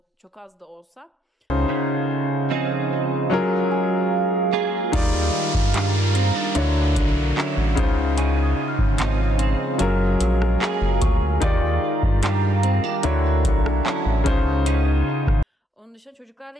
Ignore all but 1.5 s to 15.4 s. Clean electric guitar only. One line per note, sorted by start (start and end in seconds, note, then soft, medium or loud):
1.50 1.68 C#3 medium
1.69 3.39 C#3 medium
2.50 3.31 F3 medium
2.50 3.40 C4 medium
2.50 3.40 D#4 medium
3.31 5.01 F#3 medium
4.53 5.01 A#3 medium
4.53 4.93 F4 medium
4.53 5.02 G#4 medium
4.93 6.55 D#3 medium
4.93 5.74 F4 medium
5.74 6.63 G3 medium
5.74 6.14 D4 medium
5.74 6.64 F4 medium
6.15 6.35 C4 medium
6.35 6.63 D4 soft
6.55 7.77 D3 medium
7.36 7.85 F#3 medium
7.36 8.21 C#4 medium
7.36 7.86 E4 medium
7.77 8.16 C#3 medium
8.18 9.88 C#3 medium
8.18 8.99 D#4 medium
8.99 9.79 F3 medium
8.99 9.38 C4 medium
8.99 9.88 D#4 medium
9.39 9.88 C4 medium
9.79 11.50 F#3 medium
10.60 11.50 A#3 medium
10.60 11.41 F4 medium
10.60 11.50 G#4 medium
11.42 13.04 D#3 medium
11.42 12.23 F4 medium
12.23 13.12 G3 medium
12.23 12.63 D4 medium
12.23 13.13 F4 medium
12.63 12.84 C4 medium
12.84 13.12 D4 medium
13.04 14.25 D3 medium
13.85 14.34 F#3 medium
13.85 14.70 C#4 medium
13.85 14.34 E4 medium
14.26 14.65 C#3 medium
14.66 15.43 C#3 medium
14.66 15.43 D#4 medium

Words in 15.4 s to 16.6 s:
Onun dışında çocuklarla